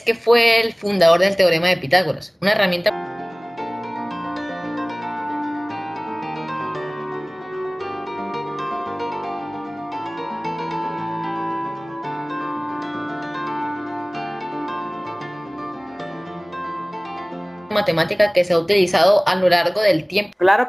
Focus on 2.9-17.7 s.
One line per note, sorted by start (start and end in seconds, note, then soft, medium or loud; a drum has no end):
2.90 3.06 F2 loud
2.90 3.02 F3 medium
2.90 3.13 C4 medium
2.90 3.13 D#4 medium
2.90 3.30 F4 medium
2.90 3.28 G4 medium
2.90 3.14 A4 medium
2.90 3.04 A4 medium
2.90 3.03 C5 medium
2.90 3.03 F5 medium
3.04 3.49 C2 medium
3.04 3.55 C3 medium
3.04 3.17 D#4 medium
3.04 3.17 A4 medium
3.04 3.17 C5 medium
3.04 3.17 F5 medium
3.18 3.54 C4 medium
3.18 3.54 D#4 medium
3.18 3.54 A4 medium
3.18 3.30 A4 soft
3.18 3.31 C5 soft
3.18 3.30 F5 soft
3.30 3.43 D#4 medium
3.30 3.43 A4 medium
3.30 3.42 C5 medium
3.30 3.41 F5 medium
3.42 3.56 A4 soft
3.42 3.56 C5 soft
3.42 3.55 F5 soft
3.57 3.91 A#1 medium
3.57 4.08 A#3 medium
3.57 3.73 D4 medium
3.57 5.71 D4 medium
3.57 3.82 A4 medium
3.57 3.73 A4 medium
3.57 3.73 C5 medium
3.57 3.83 D5 medium
3.57 3.83 F5 medium
3.57 3.83 A#5 medium
3.83 4.19 D4 medium
3.83 4.19 A4 medium
3.83 4.08 A#4 medium
3.83 4.19 C5 medium
3.83 muted cavaquinho stroke soft
3.96 4.08 A#2 medium
3.96 4.23 D5 medium
3.96 4.22 F5 medium
3.96 4.22 A#5 medium
4.10 4.44 F2 medium
4.10 4.61 F3 medium
4.10 4.38 C5 loud
4.24 4.46 D4 medium
4.24 4.46 A4 medium
4.24 4.46 C5 medium
4.24 4.36 D5 soft
4.24 4.36 F5 soft
4.24 4.36 A#5 medium
4.36 4.49 A4 soft
4.36 4.73 D5 loud
4.36 4.49 D5 medium
4.36 4.49 F5 medium
4.36 4.48 A#5 medium
4.48 4.61 F2 loud
4.48 4.58 D4 medium
4.48 4.58 A4 medium
4.48 4.59 C5 medium
4.48 4.63 D5 medium
4.48 4.62 F5 medium
4.48 4.62 A#5 medium
4.63 5.18 A#1 loud
4.63 5.13 A#3 medium
4.63 4.85 D4 medium
4.63 4.75 A4 medium
4.63 4.85 A4 medium
4.63 4.86 C5 medium
4.63 4.76 D5 medium
4.63 4.76 F5 medium
4.63 4.76 A#5 medium
4.77 4.82 C5 medium
4.77 4.88 D5 soft
4.77 4.89 F5 soft
4.77 4.89 A#5 soft
4.89 5.14 D4 medium
4.89 5.14 A4 medium
4.89 5.01 A#4 medium
4.89 5.14 C5 medium
4.89 muted cavaquinho stroke soft
5.01 5.39 A4 medium
5.01 5.15 D5 medium
5.01 5.15 F5 medium
5.01 5.14 A#5 medium
5.16 5.61 G#1 loud
5.16 5.66 F3 medium
5.16 5.28 A4 medium
5.16 5.29 D5 medium
5.16 5.29 F5 medium
5.16 5.29 A#5 medium
5.29 5.65 D4 medium
5.29 5.65 A4 medium
5.29 5.65 C5 medium
5.29 5.42 D5 soft
5.29 5.42 F5 soft
5.29 5.42 A#5 soft
5.42 5.54 A4 medium
5.42 5.55 D5 medium
5.42 5.54 F5 medium
5.42 5.53 A#5 medium
5.54 5.68 D5 soft
5.54 5.68 F5 soft
5.54 5.67 A#5 soft
5.69 6.03 A1 loud
5.69 6.19 A2 medium
5.69 5.91 G3 medium
5.69 5.91 C4 medium
5.69 6.76 D#4 loud
5.69 5.92 D#4 medium
5.69 5.95 G4 medium
5.69 5.93 A4 medium
5.69 5.94 C5 medium
5.69 5.94 D#5 medium
5.69 5.94 G5 medium
5.94 6.30 G3 medium
5.94 6.31 C4 medium
5.94 6.31 D#4 medium
5.94 6.20 A4 medium
5.94 muted cavaquinho stroke soft
6.06 6.19 A2 medium
6.06 6.34 C5 medium
6.06 6.33 D#5 medium
6.06 6.33 G5 medium
6.22 6.56 D#2 loud
6.22 6.72 A2 medium
6.22 6.34 G4 medium
6.35 6.58 G3 medium
6.35 6.58 C4 medium
6.35 6.58 D#4 medium
6.35 6.48 A#4 medium
6.35 6.47 C5 soft
6.35 6.48 D#5 soft
6.35 6.47 G5 medium
6.47 6.60 A4 medium
6.47 6.74 C5 loud
6.47 6.60 C5 medium
6.47 6.59 D#5 medium
6.47 6.58 G5 medium
6.59 6.72 A1 medium
6.59 6.96 A3 medium
6.59 6.96 C4 medium
6.59 6.96 F#4 medium
6.59 6.74 C5 medium
6.59 6.73 D#5 medium
6.59 6.73 G5 medium
6.74 7.29 D2 loud
6.74 7.25 D3 medium
6.74 6.87 D4 medium
6.74 7.20 F#4 medium
6.74 6.87 A4 medium
6.74 6.87 C5 medium
6.74 7.50 D5 loud
6.74 6.87 F#5 medium
6.89 6.99 A4 soft
6.89 7.00 C5 soft
6.89 7.00 F#5 soft
7.00 7.36 A3 soft
7.00 7.36 C4 medium
7.00 7.36 F#4 medium
7.00 muted cavaquinho stroke soft
7.12 7.26 A4 medium
7.12 7.26 C5 medium
7.12 7.25 F#5 medium
7.20 7.29 F4 medium
7.27 7.72 A1 medium
7.27 7.78 A2 medium
7.27 7.39 D4 medium
7.27 7.79 F#4 loud
7.27 7.40 A4 medium
7.27 7.40 C5 medium
7.27 7.39 F#5 medium
7.41 7.76 A3 medium
7.41 7.76 C4 medium
7.41 7.77 F#4 medium
7.41 7.52 A4 soft
7.41 7.52 C5 soft
7.41 7.53 F#5 soft
7.52 7.65 D4 medium
7.52 7.65 A4 medium
7.52 7.64 C5 medium
7.52 7.64 F#5 medium
7.65 7.79 A4 soft
7.65 7.78 C5 soft
7.65 7.78 F#5 medium
7.79 8.14 G1 loud
7.79 8.30 G3 medium
7.79 8.02 D4 medium
7.79 8.03 F4 medium
7.79 8.04 G4 medium
7.79 9.60 G4 loud
7.79 8.06 G4 medium
7.79 8.04 A#4 medium
7.79 8.03 A#4 medium
7.79 8.05 D5 medium
7.79 8.05 F5 medium
8.06 8.31 D4 medium
8.06 8.31 F4 medium
8.06 8.32 A#4 medium
8.06 8.31 A#4 medium
8.06 muted cavaquinho stroke soft
8.18 8.30 G2 medium
8.18 8.45 A#4 medium
8.18 8.45 D5 medium
8.18 8.44 F5 medium
8.33 8.67 D2 medium
8.33 8.83 D3 medium
8.33 8.41 A#4 medium
8.46 8.69 D4 medium
8.46 8.69 F4 medium
8.46 8.69 A#4 medium
8.46 8.58 A#4 soft
8.46 8.59 D5 soft
8.46 8.58 F5 medium
8.58 8.71 G4 medium
8.58 8.71 A#4 medium
8.58 8.96 C5 loud
8.58 8.71 D5 medium
8.58 8.70 F5 medium
8.71 8.83 D2 loud
8.71 8.81 D4 medium
8.71 8.81 F4 medium
8.71 8.81 A#4 medium
8.71 8.85 A#4 medium
8.71 8.85 D5 medium
8.71 8.84 F5 medium
8.86 9.40 G1 loud
8.86 9.36 G3 medium
8.86 9.08 D4 medium
8.86 9.08 F4 medium
8.86 8.98 G4 medium
8.86 8.98 A#4 medium
8.86 9.09 A#4 medium
8.86 8.99 D5 medium
8.86 8.98 F5 medium
8.99 9.11 A#4 medium
8.99 9.11 A#4 soft
8.99 9.11 D5 soft
8.99 9.12 F5 medium
9.12 9.47 D4 medium
9.12 9.48 F4 medium
9.12 9.23 A4 medium
9.12 9.48 A#4 medium
9.12 muted cavaquinho stroke soft
9.23 9.61 G4 medium
9.23 9.38 A#4 medium
9.23 9.37 D5 medium
9.23 9.37 F5 medium
9.39 9.84 G#1 loud
9.39 9.89 D3 medium
9.39 9.51 G4 soft
9.39 9.51 A#4 medium
9.39 9.52 D5 medium
9.39 9.52 F5 medium
9.53 9.88 D4 medium
9.53 9.88 F4 medium
9.53 9.88 A#4 medium
9.53 9.64 A#4 soft
9.53 9.65 D5 soft
9.53 9.65 F5 soft
9.65 9.77 G4 medium
9.65 9.77 A#4 medium
9.65 9.77 D5 medium
9.65 9.76 F5 medium
9.77 9.91 A#4 soft
9.77 9.90 D5 medium
9.77 9.90 F5 soft
9.91 10.25 A1 medium
9.91 10.42 A2 medium
9.91 10.14 G3 medium
9.91 10.14 C#4 medium
9.91 11.99 E4 loud
9.91 10.14 E4 medium
9.91 10.16 G4 medium
9.91 10.04 A4 medium
9.91 10.17 A4 medium
9.91 10.17 C#5 medium
9.91 10.17 G5 medium
10.06 10.19 C#5 medium
10.17 10.43 G3 medium
10.17 10.43 C#4 medium
10.17 10.43 E4 medium
10.17 10.42 A#4 medium
10.17 muted cavaquinho stroke soft
10.30 10.42 A2 medium
10.30 10.57 A4 medium
10.30 10.56 C#5 medium
10.30 10.56 G5 medium
10.44 10.78 E2 loud
10.44 10.95 E3 medium
10.44 10.58 A4 medium
10.58 10.80 G3 medium
10.58 10.80 C#4 medium
10.58 10.80 E4 medium
10.58 10.70 A4 soft
10.58 10.70 A#4 medium
10.58 10.70 C#5 soft
10.58 10.70 G5 soft
10.70 10.83 G4 medium
10.70 11.25 A4 medium
10.70 10.83 A4 medium
10.70 10.82 C#5 medium
10.70 10.81 G5 medium
10.83 10.95 E2 loud
10.83 10.92 G3 medium
10.83 10.92 C#4 medium
10.83 10.93 E4 medium
10.83 10.96 A4 medium
10.83 10.96 C#5 medium
10.83 10.95 G5 medium
10.97 11.52 A1 loud
10.97 11.47 A2 medium
10.97 11.13 G3 medium
10.97 11.13 C#4 medium
10.97 11.13 E4 medium
10.97 11.09 G4 medium
10.97 11.10 A4 medium
10.97 11.10 C#5 medium
10.97 11.10 G5 medium
11.11 11.23 A4 soft
11.11 11.23 C#5 soft
11.11 11.23 G5 soft
11.23 11.59 G3 medium
11.23 11.59 C#4 medium
11.23 11.59 E4 medium
11.23 11.73 G4 medium
11.23 muted cavaquinho stroke soft
11.35 11.49 A4 medium
11.35 11.49 C#5 medium
11.35 11.48 G5 medium
11.50 11.95 C#2 loud
11.50 12.01 E3 medium
11.50 11.62 G4 medium
11.50 11.62 A4 medium
11.50 11.63 C#5 medium
11.50 11.62 G5 medium
11.64 11.99 G3 medium
11.64 11.99 C#4 medium
11.64 11.99 E4 medium
11.64 11.75 A4 soft
11.64 11.75 C#5 soft
11.64 11.76 G5 soft
11.75 11.88 G4 medium
11.75 11.88 A4 medium
11.75 11.88 C#5 medium
11.75 11.87 G5 medium
11.88 12.02 A4 soft
11.88 12.01 C#5 soft
11.88 12.01 G5 soft
12.03 12.37 D2 medium
12.03 12.53 D3 medium
12.03 12.19 G3 medium
12.03 12.19 C4 medium
12.03 15.42 D4 loud
12.03 12.27 F4 medium
12.03 12.19 F4 medium
12.03 12.27 A4 medium
12.03 12.31 A4 medium
12.03 12.28 C5 medium
12.03 12.28 D5 medium
12.28 12.54 G3 medium
12.28 12.54 C4 medium
12.28 12.54 F4 medium
12.28 12.84 C5 medium
12.28 muted cavaquinho stroke soft
12.41 12.53 D3 medium
12.41 12.68 A4 medium
12.41 12.68 C5 medium
12.41 12.67 D5 medium
12.56 12.90 A1 medium
12.56 13.06 A2 medium
12.69 12.92 G3 medium
12.69 12.92 C4 medium
12.69 12.92 F4 medium
12.69 12.80 A4 soft
12.69 12.81 C5 soft
12.69 12.81 D5 medium
12.81 12.94 F4 soft
12.81 12.94 A4 medium
12.81 12.93 C5 medium
12.81 12.92 D5 medium
12.81 13.19 E5 loud
12.93 13.06 A1 loud
12.93 13.04 G3 medium
12.93 13.04 C4 medium
12.93 13.04 F4 medium
12.93 13.07 A4 medium
12.93 13.07 C5 medium
12.93 13.06 D5 medium
13.08 13.63 D2 loud
13.08 13.59 D3 medium
13.08 13.31 G3 medium
13.08 13.31 C4 medium
13.08 13.20 F4 medium
13.08 13.31 F4 medium
13.08 13.21 A4 medium
13.08 13.21 C5 medium
13.08 13.20 D5 medium
13.21 13.33 A4 soft
13.21 13.33 C5 soft
13.21 13.33 D5 soft
13.21 13.34 D5 medium
13.34 13.60 G3 medium
13.34 13.60 C4 medium
13.34 13.60 F4 medium
13.34 13.47 C5 medium
13.34 muted cavaquinho stroke soft
13.46 13.84 A4 medium
13.46 13.60 A4 medium
13.46 13.60 C5 medium
13.46 13.59 D5 medium
13.61 14.07 A1 loud
13.61 14.12 A2 medium
13.61 13.73 F4 medium
13.61 13.74 A4 medium
13.61 13.74 C5 medium
13.61 13.74 D5 medium
13.75 14.10 G3 medium
13.75 14.11 C4 medium
13.75 14.11 F4 medium
13.75 13.86 A4 soft
13.75 13.86 C5 soft
13.75 13.87 D5 soft
13.86 13.99 F4 medium
13.86 14.00 A4 medium
13.86 13.98 C5 medium
13.86 13.97 D5 medium
13.98 14.12 A4 soft
13.98 14.12 C5 soft
13.98 14.12 D5 soft
14.13 14.48 D2 loud
14.13 14.65 D3 medium
14.13 14.37 G3 medium
14.13 14.37 C4 medium
14.13 14.38 F4 medium
14.13 14.37 F4 medium
14.13 14.39 G4 medium
14.13 14.39 A4 medium
14.13 14.39 C5 medium
14.13 14.40 D5 medium
14.40 14.76 G3 medium
14.40 14.76 C4 medium
14.40 14.76 F4 medium
14.40 14.65 A4 medium
14.40 muted cavaquinho stroke soft
14.52 14.64 D3 medium
14.52 14.79 A4 medium
14.52 14.79 C5 medium
14.52 14.78 D5 medium
14.67 15.01 A1 loud
14.67 15.18 A2 medium
14.67 15.04 C5 loud
14.80 15.29 G3 medium
14.80 15.29 C4 medium
14.80 15.30 F4 medium
14.80 14.92 A4 soft
14.80 14.92 C5 soft
14.80 14.92 D5 medium
14.92 15.05 F4 soft
14.92 15.05 A4 medium
14.92 15.05 C5 medium
14.92 15.04 D5 medium
15.05 15.17 A1 medium
15.05 15.11 A4 medium
15.05 15.19 A4 medium
15.05 15.19 C5 medium
15.05 15.18 D5 medium
15.20 15.45 D2 loud
15.20 15.70 D3 medium
15.20 15.32 F4 medium
15.20 15.96 F4 medium
15.20 15.32 A4 medium
15.20 15.33 C5 medium
15.20 15.32 D5 medium
15.33 15.45 A4 soft
15.33 15.45 C5 soft
15.33 15.45 D5 soft
15.46 15.70 C2 loud
15.46 15.71 G3 soft
15.46 15.71 C4 medium
15.46 15.71 F4 medium
15.46 muted cavaquinho stroke soft
15.58 15.72 A4 medium
15.58 15.72 C5 medium
15.58 15.71 D5 medium
15.72 15.97 D2 medium
15.72 16.23 A2 medium
15.72 16.22 C4 medium
15.72 15.85 F4 medium
15.72 15.85 A4 medium
15.72 15.85 C5 medium
15.72 15.85 D5 medium
15.87 16.09 G3 medium
15.87 16.09 C4 medium
15.87 16.09 F4 medium
15.87 15.98 A4 soft
15.87 15.98 C5 soft
15.87 15.99 D5 soft
15.98 16.23 E2 medium
15.98 16.11 F4 medium
15.98 16.11 A4 medium
15.98 16.10 C5 medium
15.98 16.52 D5 loud
15.98 16.10 D5 medium
16.11 16.47 A3 medium
16.11 16.48 C4 medium
16.11 16.48 E4 medium
16.11 16.25 A4 soft
16.11 16.24 C5 soft
16.11 16.24 D5 soft
16.25 16.71 F2 medium
16.25 16.76 F3 medium
16.25 16.38 F4 medium
16.25 16.38 A4 medium
16.25 16.38 C5 medium
16.25 16.38 E5 medium
16.40 16.65 A4 soft
16.40 16.64 C5 soft
16.40 16.63 E5 soft
16.52 16.89 C5 medium
16.64 16.87 A3 medium
16.64 16.88 C4 medium
16.64 16.88 E4 medium
16.64 16.91 A4 soft
16.64 16.91 C5 medium
16.64 16.90 E5 medium
16.79 17.24 F2 medium
16.79 17.29 C3 medium
16.92 17.28 A3 medium
16.92 17.28 C4 medium
16.92 17.28 E4 medium
16.92 17.05 A4 medium
16.92 17.03 A4 soft
16.92 17.04 C5 soft
16.92 17.04 E5 soft
17.04 17.17 F4 medium
17.04 17.17 G4 medium
17.04 17.17 A4 soft
17.04 17.16 C5 medium
17.04 17.15 E5 medium
17.16 17.70 F4 medium
17.16 17.31 A4 soft
17.16 17.30 C5 medium
17.16 17.30 E5 medium
17.31 17.66 F2 loud
17.31 17.70 F3 medium
17.31 17.67 A3 medium
17.31 17.67 C4 medium
17.31 17.44 F4 medium
17.31 17.44 A4 medium
17.31 17.44 C5 medium
17.31 17.43 E5 medium
17.44 17.56 A4 soft
17.44 17.57 C5 soft
17.44 17.57 E5 soft
17.57 muted cavaquinho stroke soft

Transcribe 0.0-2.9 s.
que fue el fundador del teorema de Pitágoras, una herramienta